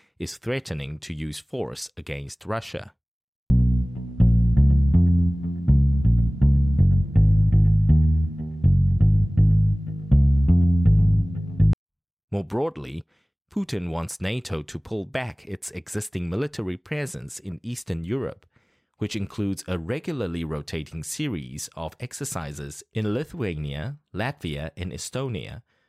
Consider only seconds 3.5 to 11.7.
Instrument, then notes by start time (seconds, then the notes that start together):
fingered electric bass
Already playing: B1
4.20 A#1
4.57 C#2
4.94 F2
5.68 C#2
6.05 A#1
6.42 C#2
6.79 F#1
7.16 G#1
7.52 G#1
7.89 D#2
8.64 F#1
9.00 G#1
9.37 G#1
10.12 C#2
10.48 F2
10.85 G#1
11.60 G#1